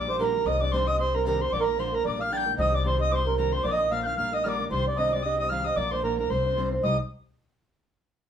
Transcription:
Already playing: A#1 D6
0.07 G3 A#3 D4 G4 C5
0.18 A#2 D3 G3 A#3 D4 G4 A#4 C6
0.24 A#5
0.34 G3 A#3 D4 G4
0.45 C2 C3 D#3 G3 C4 D4 G4 D#5 D#6
0.60 G3 C4 D4 G4 D5 D6
0.72 C3 D#3 G3 C4 D4 G4 C5 C6
0.87 G3 C4 D4 G4 D#5 D#6
0.98 G3 C4 D4 G4 C5 C6
1.13 G3 C4 D4 G4 A#4 A#5
1.25 C3 D#3 G3 C4 D4 G4 A#4 A#5
1.40 G3 C4 D4 G4 C5 C6
1.52 A#1 A#2 D3 F3 A#3 D4 A#4 D5 D6
1.60 A#4 A#5 C6
1.66 F3 A#3 D4 A#4
1.78 A#2 D3 F3 A#3 D4 A#4 C5 C6
1.92 F3 A#3 D4 A#4 A#5
2.04 A#1 G3 A#3 D4 A#4 D5 D6
2.19 G3 A#3 D4 A#4 F5 F6
2.31 A#2 D3 G3 A#3 D4 A#4 G5 A6
2.37 G6
2.46 G3 A#3 D4 A#4
2.57 C2 C3 D#3 G3 C4 D4 G4 D#5 D#6
2.71 G3 C4 D4 G4 D5 D6
2.83 C3 D#3 G3 C4 D4 G4 C5 C6
2.98 G3 C4 D4 G4 D#5 D#6
3.10 G3 C4 D4 G4 C5 D6
3.15 C6
3.25 G3 C4 D4 G4 A#4
3.36 C3 D#3 G3 C4 D4 G4 A#4 A#5
3.52 G3 C4 D4 G4 C5 C6
3.63 A#1 A#2 D3 F3 A#3 D4 A#4 D5 D6
3.71 D#5 D#6
3.78 F3 A#3 D4 A#4
3.90 A#2 D3 F3 A#3 D4 A#4 F5 F6
4.03 A#3 D4 A#4 F5 F6 G6
4.08 F3
4.16 A#1 G3 A#3 D4 A#4 F5 F6
4.32 G3 A#3 D4 A#4 D#5 D#6
4.43 A#2 D3 G3 A#3 D4 A#4 D5 F6
4.49 D6
4.58 G3 A#3 D4 A#4
4.70 C2 C3 D#3 G3 C4 D4 G4 C5 C6
4.85 G3 C4 D4 G4 D5
4.96 C3 D#3 G3 C4 D4 G4 D#5 D#6
5.09 D4 G4 D6 D#6
5.13 G3 C4 D5
5.22 G3 C4 D4 G4 D#5 D#6
5.38 G3 C4 D4 G4 D#5 D#6
5.49 C3 D#3 G3 C4 D4 G4 F5 F6
5.64 G3 C4 D4 G4 D#5 D#6
5.76 A#1 A#2 D3 F3 A#3 D4 A#4 D5 D6
5.91 F3 A#3 D4 A#4 C5 C6
6.02 A#2 D3 F3 A#3 D4 A#4 A#5
6.18 F3 A#3 D4 A#4 A#5
6.29 C2 G3 C4 D4 C5 C6
6.44 C4 D4 C5
6.56 C3 G3 C4 D4 C5
6.71 C4 D4 C5
6.83 C2 C3 G3 D#4 G4 C5 D#5 D#6

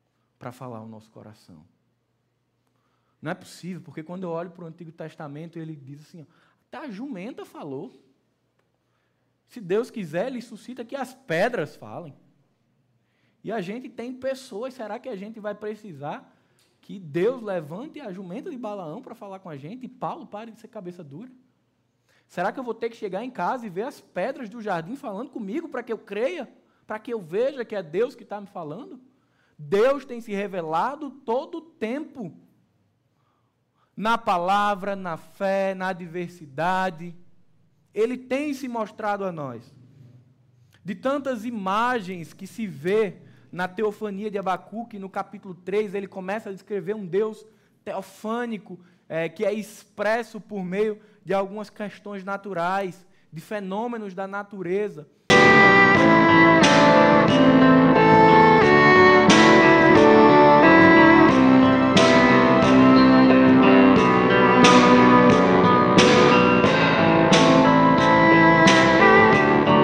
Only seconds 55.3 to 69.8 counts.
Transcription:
Already playing: B3 B4 D5 D6
55.30 D2 B2 G4 B4
55.45 floor tom, mid tom
55.62 B1 G3
55.94 A1 A2 E4 C5 E5 A5 E6, kick, floor tom
56.28 A1 A3, mid tom
56.61 A1 C4 D4 E5, snare, floor tom
56.95 A1 E3
57.12 floor tom
57.28 A1 A3 C4 D5, kick
57.62 A1 C4, floor tom
57.95 A1 E3 A4 C5
58.12 floor tom, mid tom
58.29 E2 A3
58.62 D2 D3 F#4 A4 D5 E6, kick, floor tom
58.95 D2 F#3, mid tom
59.28 D2 A3 E4 B4, snare, floor tom
59.62 D2 D3
59.78 floor tom
59.95 A2 F#3 D4 A4, kick
60.29 D2 A3, floor tom
60.63 F#2 D3 E4 C5
60.79 floor tom, mid tom
60.97 D2 F#3
61.28 C2 C3 C4 G4 C5 E5 C6, kick, floor tom
61.62 C2 G3, mid tom
61.95 C2 B3 E5, snare, floor tom
62.30 C2 C3
62.46 floor tom
62.62 C2 G3 C4 D5, kick
62.96 C2 C4, floor tom
63.29 C2 C3 C5
63.46 floor tom, mid tom
63.63 G2 G3 C4
63.96 B1 B2 B3 A4 D5 B5 D6, kick, floor tom
64.30 B1 G3
64.63 B1 B3 B4, snare, floor tom
64.97 B1 B2
65.13 floor tom
65.30 F#2 A4, kick
65.63 B1 B3, floor tom, mid tom
65.97 D2 B2 B4, snare, mid tom
66.14 floor tom, mid tom
66.31 B1 G3
66.64 A1 A2 E4 C5 A5 C6, kick, floor tom, crash
66.97 A1 E3 E5, mid tom
67.15 floor tom
67.31 A1 A3 C4 E5, snare
67.48 floor tom
67.65 A1 E4 D5
67.98 A1 C4 E4, kick
68.15 floor tom
68.32 A1 E3 C5
68.49 floor tom
68.66 C2 C4, snare
68.83 floor tom
68.99 A2 E3 G4
69.16 mid tom
69.33 D2 D3 A4 F#5 D6, kick, floor tom
69.66 D2 F#3 D5, mid tom

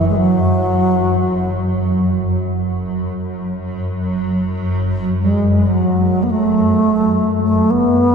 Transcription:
Already playing: F#2
0.09 G#3
0.16 F#3
5.21 G#3
5.57 G#3
5.67 F#3
6.23 B3
6.31 A3
7.44 A3
7.71 B3

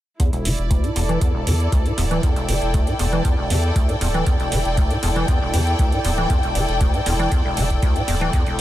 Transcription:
0.20 E2 E4, kick, closed hi-hat
0.33 E1, closed hi-hat
0.45 E1 E3 D5, open hi-hat
0.58 E1, closed hi-hat
0.70 D2, kick, closed hi-hat
0.84 A2 A4, closed hi-hat
0.96 E1 E2, open hi-hat
1.09 E3, closed hi-hat
1.21 E2, kick, closed hi-hat
1.35 E1
1.47 E2 E3, open hi-hat
1.60 closed hi-hat
1.72 D2, kick, closed hi-hat
1.86 A2, closed hi-hat
1.98 D1 E2, open hi-hat
2.08 E3 G5, closed hi-hat
2.23 E2, kick, closed hi-hat
2.36 E1, closed hi-hat
2.48 E1 E3, open hi-hat
2.62 E1, closed hi-hat
2.74 D2, kick, closed hi-hat
2.87 A2, closed hi-hat
2.99 E1 E2, open hi-hat
3.13 E3, closed hi-hat
3.25 E2, kick, closed hi-hat
3.38 E1
3.50 E2 E3, open hi-hat
3.76 D2, kick, closed hi-hat
3.89 A2, closed hi-hat
4.01 D1 E2, open hi-hat
4.14 E3, closed hi-hat
4.26 E2, kick, closed hi-hat
4.40 E1, closed hi-hat
4.52 E1 E3, open hi-hat
4.65 E1, closed hi-hat
4.77 D2, kick, closed hi-hat
4.90 A2, closed hi-hat
5.03 E1 E2, open hi-hat
5.16 E3, closed hi-hat
5.28 E2, kick, closed hi-hat
5.42 E1
5.53 E2 E3, open hi-hat
5.67 closed hi-hat
5.79 D2, kick, closed hi-hat
5.92 A2, closed hi-hat
6.04 D1 E2, open hi-hat
6.18 E3, closed hi-hat
6.30 E2, kick, closed hi-hat
6.43 E1, closed hi-hat
6.55 E1 E3, open hi-hat
6.68 E1, closed hi-hat
6.81 D2, kick, closed hi-hat
6.94 A2, closed hi-hat
7.06 E1 E2, open hi-hat
7.19 E3, closed hi-hat
7.32 E2, kick, closed hi-hat
7.45 E1
7.57 E1 E3, open hi-hat
7.70 kick, closed hi-hat
7.82 D2, kick, closed hi-hat
7.96 A2, closed hi-hat
8.08 D1 E2, open hi-hat
8.21 E3
8.33 E2, kick, closed hi-hat
8.47 E1, closed hi-hat

